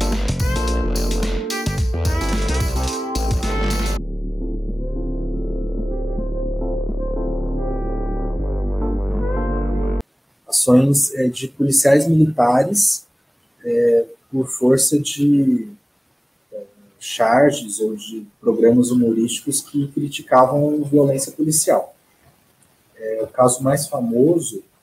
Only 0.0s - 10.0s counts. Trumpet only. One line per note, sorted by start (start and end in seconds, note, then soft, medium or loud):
0.40 0.83 C5 medium
1.51 1.61 G4 medium
1.66 1.74 G4 medium
2.05 2.45 E4 medium
2.49 2.67 E4 medium
3.43 3.98 A4 medium
4.80 5.24 C5 medium
5.90 6.00 G4 medium
6.06 6.14 G4 medium
6.18 6.28 C5 medium
6.33 6.41 C5 medium
7.01 7.11 C5 medium
7.16 7.24 C5 medium
7.56 8.33 G4 medium
9.21 9.64 C5 medium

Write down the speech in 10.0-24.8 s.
ações é, de policiais militares é, por força de é, charges ou de programas humorísticos que criticavam violência policial. É, o caso mais famoso